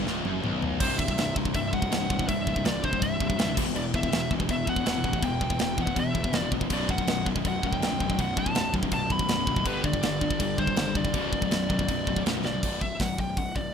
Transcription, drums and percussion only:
0.07 snare medium
0.25 high tom medium
0.44 mid tom medium
0.62 floor tom medium
0.80 kick loud
0.80 crash loud
0.80 crash medium
0.99 kick medium
1.08 kick medium
1.18 snare loud
1.18 crash medium
1.36 kick medium
1.45 kick medium
1.54 kick loud
1.54 crash medium
1.73 kick medium
1.82 kick medium
1.92 snare loud
1.92 crash medium
2.10 kick medium
2.19 kick medium
2.29 kick loud
2.29 crash medium
2.47 kick medium
2.56 kick medium
2.65 snare loud
2.65 crash medium
2.84 kick medium
2.93 kick medium
3.02 kick loud
3.02 crash medium
3.20 kick medium
3.30 kick medium
3.39 snare loud
3.39 crash medium
3.57 kick loud
3.57 crash loud
3.76 crash medium
3.94 kick medium
4.03 kick medium
4.12 snare loud
4.12 crash medium
4.31 kick medium
4.40 kick medium
4.49 kick loud
4.49 crash medium
4.67 kick medium
4.76 kick medium
4.86 snare loud
4.86 crash medium
5.04 kick medium
5.13 kick medium
5.23 kick loud
5.23 crash medium
5.41 kick medium
5.50 kick medium
5.59 snare loud
5.59 crash medium
5.78 kick medium
5.87 kick medium
5.96 kick loud
5.96 crash medium
6.15 kick medium
6.24 kick medium
6.33 snare loud
6.33 crash medium
6.52 kick medium
6.61 kick medium
6.70 kick loud
6.70 crash medium
6.89 kick medium
6.98 kick medium
7.07 snare loud
7.07 crash medium
7.26 kick medium
7.36 kick medium
7.45 kick loud
7.45 crash medium
7.63 kick medium
7.73 kick medium
7.82 snare loud
7.82 crash medium
8.00 kick medium
8.10 kick medium
8.19 kick loud
8.19 crash medium
8.37 kick loud
8.46 kick medium
8.55 snare loud
8.55 crash medium
8.74 kick medium
8.83 kick loud
8.91 kick loud
8.91 crash medium
9.10 kick medium
9.19 kick loud
9.28 snare loud
9.28 crash medium
9.47 kick medium
9.56 kick medium
9.65 kick loud
9.65 crash medium
9.84 kick medium
9.93 kick medium
10.03 snare loud
10.03 crash medium
10.21 kick medium
10.30 kick medium
10.40 kick loud
10.40 crash medium
10.58 kick medium
10.67 kick medium
10.76 snare loud
10.76 crash medium
10.95 kick medium
11.05 kick medium
11.14 kick loud
11.14 crash medium
11.33 kick medium
11.42 kick medium
11.51 snare loud
11.51 crash medium
11.70 kick medium
11.79 kick medium
11.89 kick loud
11.89 crash medium
12.07 kick medium
12.16 kick medium
12.26 snare loud
12.26 crash medium
12.45 snare medium
12.63 kick medium
12.63 crash medium
12.81 kick medium
13.00 kick loud
13.00 snare loud
13.00 open hi-hat soft
13.18 kick medium
13.37 kick loud
13.37 open hi-hat soft
13.56 kick medium

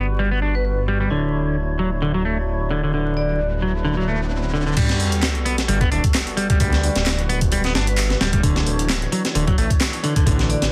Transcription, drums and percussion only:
4.77 kick loud
4.77 closed hi-hat medium
4.77 crash medium
4.89 snare medium
4.89 closed hi-hat soft
5.00 closed hi-hat medium
5.12 closed hi-hat medium
5.22 snare loud
5.22 clap loud
5.22 closed hi-hat medium
5.35 closed hi-hat soft
5.46 closed hi-hat medium
5.58 snare soft
5.58 closed hi-hat medium
5.69 closed hi-hat medium
5.81 kick medium
5.81 closed hi-hat soft
5.92 closed hi-hat medium
6.04 kick loud
6.04 closed hi-hat medium
6.14 snare loud
6.14 clap loud
6.14 closed hi-hat medium
6.27 closed hi-hat soft
6.37 closed hi-hat medium
6.50 kick loud
6.50 closed hi-hat medium
6.60 kick loud
6.60 closed hi-hat medium
6.73 snare soft
6.73 closed hi-hat soft
6.83 closed hi-hat medium
6.95 snare medium
6.95 closed hi-hat medium
7.06 snare loud
7.06 clap loud
7.06 closed hi-hat medium
7.18 closed hi-hat soft
7.30 closed hi-hat medium
7.41 kick medium
7.41 closed hi-hat medium
7.52 closed hi-hat medium
7.64 snare soft
7.64 closed hi-hat soft
7.75 snare loud
7.75 closed hi-hat medium
7.87 closed hi-hat medium
7.98 clap loud
7.98 closed hi-hat medium
8.10 snare soft
8.10 closed hi-hat soft
8.21 snare loud
8.21 closed hi-hat medium
8.33 kick loud
8.33 closed hi-hat medium
8.43 kick loud
8.43 closed hi-hat medium
8.56 snare medium
8.56 closed hi-hat soft
8.66 closed hi-hat medium
8.79 closed hi-hat medium
8.89 snare loud
8.89 clap loud
8.89 closed hi-hat medium
9.02 closed hi-hat soft
9.12 closed hi-hat medium
9.25 snare soft
9.25 closed hi-hat medium
9.35 closed hi-hat medium
9.48 kick loud
9.48 closed hi-hat soft
9.58 closed hi-hat medium
9.70 kick loud
9.70 closed hi-hat medium
9.81 snare loud
9.81 clap loud
9.81 closed hi-hat medium
9.93 closed hi-hat soft
10.04 closed hi-hat medium
10.16 kick loud
10.16 closed hi-hat medium
10.27 kick loud
10.27 closed hi-hat medium
10.39 snare soft
10.39 closed hi-hat soft
10.50 closed hi-hat medium
10.62 snare medium
10.62 closed hi-hat medium

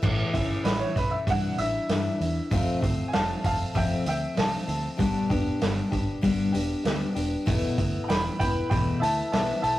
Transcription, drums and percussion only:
0.03 kick loud
0.03 crash medium
0.34 kick medium
0.34 open hi-hat soft
0.65 snare loud
0.65 open hi-hat medium
0.96 kick medium
0.96 open hi-hat soft
1.27 kick medium
1.27 open hi-hat medium
1.58 open hi-hat medium
1.89 snare loud
1.89 open hi-hat medium
2.21 open hi-hat soft
2.51 kick loud
2.51 open hi-hat medium
2.82 kick medium
2.82 open hi-hat medium
3.13 snare loud
3.13 open hi-hat medium
3.44 kick medium
3.44 open hi-hat medium
3.75 kick loud
3.75 open hi-hat medium
4.06 open hi-hat medium
4.37 snare loud
4.37 open hi-hat medium
4.69 open hi-hat medium
4.99 kick loud
4.99 open hi-hat medium
5.30 kick medium
5.30 open hi-hat medium
5.62 snare loud
5.62 open hi-hat medium
5.92 kick medium
5.92 open hi-hat soft
6.23 kick medium
6.23 open hi-hat medium
6.55 open hi-hat medium
6.85 snare medium
6.85 open hi-hat medium
7.16 open hi-hat soft
7.47 kick loud
7.47 open hi-hat medium
7.78 kick medium
7.78 open hi-hat medium
8.10 snare medium
8.10 open hi-hat medium
8.40 kick medium
8.40 open hi-hat medium
8.71 kick loud
8.71 open hi-hat medium
9.03 open hi-hat medium
9.33 snare medium
9.33 open hi-hat medium
9.64 open hi-hat soft

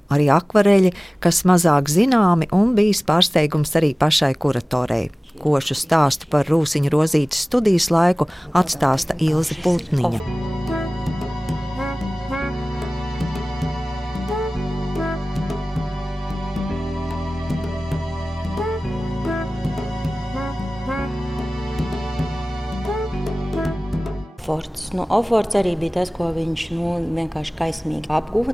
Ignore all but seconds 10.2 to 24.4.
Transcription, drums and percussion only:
10.67 high bongo soft
11.06 high conga medium
11.06 low conga medium
11.21 high bongo medium
11.49 low conga medium
12.01 high conga medium
12.82 high bongo soft
13.20 high conga medium
13.20 low conga medium
13.35 high bongo medium
13.62 low conga medium
14.15 high conga medium
14.28 high bongo soft
14.95 high bongo soft
15.36 high conga medium
15.36 low conga medium
15.50 high bongo medium
15.76 low conga medium
16.30 high conga medium
16.56 high conga medium
17.11 high bongo soft
17.50 high conga medium
17.50 low conga medium
17.64 high bongo soft
17.92 low conga medium
18.45 high conga medium
18.57 high bongo soft
19.25 high bongo medium
19.65 high conga medium
19.65 low conga medium
19.78 high bongo medium
20.05 low conga medium
20.59 high conga medium
21.39 high bongo soft
21.79 high conga medium
21.79 low conga medium
21.92 high bongo medium
22.19 low conga medium
22.72 high conga medium
22.85 high bongo soft
23.27 high bongo medium
23.53 high bongo soft
23.65 low conga medium
23.93 high conga medium
23.93 low conga medium
24.06 high bongo medium

